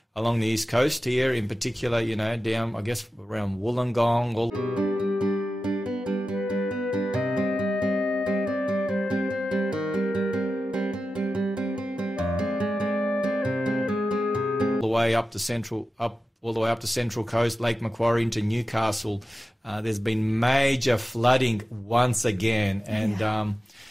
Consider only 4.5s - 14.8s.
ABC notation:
X:1
M:3/4
L:1/16
Q:1/4=70
K:Cm
V:1 name="Clarinet"
G6 z2 =B4 | e6 d2 c4 | B6 z6 | d6 c2 A4 |]
V:2 name="Nylon-string guitar" clef=bass
=B,, [G,D] G, [G,D]2 [G,D] =B, [G,D] G, [G,D] B, [G,D] | C, [G,C] G, [G,C]2 [G,C] C [G,C] G, [G,C] C [G,C] | E, [G,C] G, [G,C]2 [G,C] C [G,C] G, [G,C] C [G,C] | F,, [A,C] A, [A,C]2 [A,C] C, [A,C] A, [A,C] C, [A,C] |]